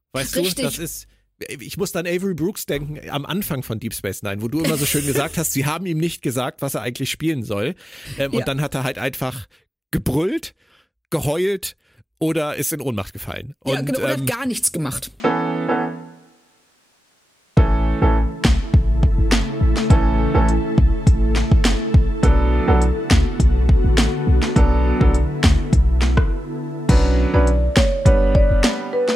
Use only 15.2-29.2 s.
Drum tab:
CC |----------------|----------------|----------------|----------------|
HH |----------------|----------------|x---x---x---x---|x---x---x---x---|
SD |----------------|------o-----o--o|----------o-o---|------o-----o--o|
BD |----------------|o-----o-o-o-----|o-----o-o--o--o-|o-----o-o-o-----|

CC |----------------|x---------------|
HH |x---x---x-------|x---x---x---x---|
SD |------o---or----|------o-----o--o|
BD |o--o--o-o--o----|o-----o-o-o-----|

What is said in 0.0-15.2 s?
Weißt Richtig. du, das ist, ich muss dann Avery Brooks denken am Anfang von Deep Space Nine, wo du immer so schön gesagt hast, sie haben ihm nicht gesagt, was er eigentlich spielen soll. Ähm, ja. Und dann hat er halt einfach gebrüllt, geheult oder ist in Ohnmacht gefallen. Ja, und, genau, oder ähm, hat gar nichts gemacht.